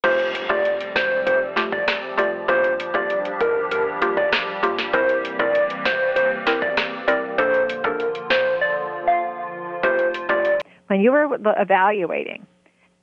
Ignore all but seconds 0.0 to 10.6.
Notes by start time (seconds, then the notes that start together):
0.04 F1 F3 G3 A3 C4 F4 G4 C5, kick, closed hi-hat, crash, impact
0.19 closed hi-hat
0.35 closed hi-hat
0.49 G1 A3 F4 G4 D5, kick
0.65 closed hi-hat
0.81 closed hi-hat
0.96 E1 C5, kick, snare, closed hi-hat
1.26 F1 C5, closed hi-hat
1.56 A3 F4 G4, snare, closed hi-hat
1.72 A1 D5, kick
1.88 cross-stick, snare, closed hi-hat
2.18 F1 A3 F4 G4 D5, closed hi-hat
2.48 G1 G3 A#3 D4 F4 G4 C5, kick, closed hi-hat
2.64 closed hi-hat
2.80 closed hi-hat
2.94 F1 A#3 F4 G4 D5, kick
3.10 closed hi-hat
3.25 closed hi-hat
3.41 G1 A#4, kick, closed hi-hat
3.71 G1 A#4, closed hi-hat
4.02 A#3 F4 G4, closed hi-hat
4.17 A1 D5, kick
4.32 cross-stick, snare, closed hi-hat
4.63 G1 A#3 F4 G4, closed hi-hat
4.79 snare
4.93 C2 E3 C4 E4 A#4 C5, kick, closed hi-hat
5.09 closed hi-hat
5.25 closed hi-hat
5.39 D2 C4 E4 A#4 D5, kick
5.55 closed hi-hat
5.70 closed hi-hat
5.85 C2 C5, kick, snare, closed hi-hat
6.16 C2 C5, closed hi-hat
6.47 C4 E4 A#4, snare, closed hi-hat
6.62 E2 D5, kick
6.77 cross-stick, snare, closed hi-hat
7.08 C2 C4 E4 A#4 D5, closed hi-hat
7.38 A#1 D3 F3 A#3 D4 F4 A4 C5, kick, closed hi-hat
7.54 closed hi-hat
7.69 closed hi-hat
7.84 A1 A#3 D4 A4 A#4, kick
8.00 closed hi-hat
8.15 closed hi-hat
8.30 A#1 C5, kick, snare, closed hi-hat
8.61 D5
9.08 F5
9.83 F1 C3 G3 A3 F4 G4 C5, kick, closed hi-hat
9.99 closed hi-hat
10.14 closed hi-hat
10.29 G1 A3 F4 G4 D5, kick
10.45 closed hi-hat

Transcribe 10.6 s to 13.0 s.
When you were evaluating